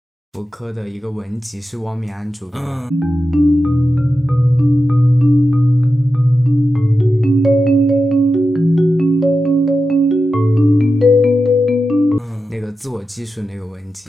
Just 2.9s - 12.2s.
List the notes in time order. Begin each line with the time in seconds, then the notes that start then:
Already playing: C#4
3.02 E2
3.33 D4
3.65 B2
3.97 C#3
4.29 B2
4.59 D4
4.90 B2
5.21 D4
5.53 B2
5.83 C#3
6.15 B2
6.46 D4
6.75 A2
7.00 F#4
7.24 C#4
7.45 C#5
7.67 C#4
7.89 C#5
8.11 C#4
8.34 F#4
8.56 E3
8.78 F#4
9.00 C#4
9.22 C#5
9.46 C#4
9.68 C#5
9.90 C#4
10.11 F#4
10.34 A2
10.57 D4
10.81 B3
11.01 B4
11.24 B3
11.46 B4
11.68 B3
11.90 D4
12.12 A2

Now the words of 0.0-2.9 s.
福柯的一个文集是汪明安主的，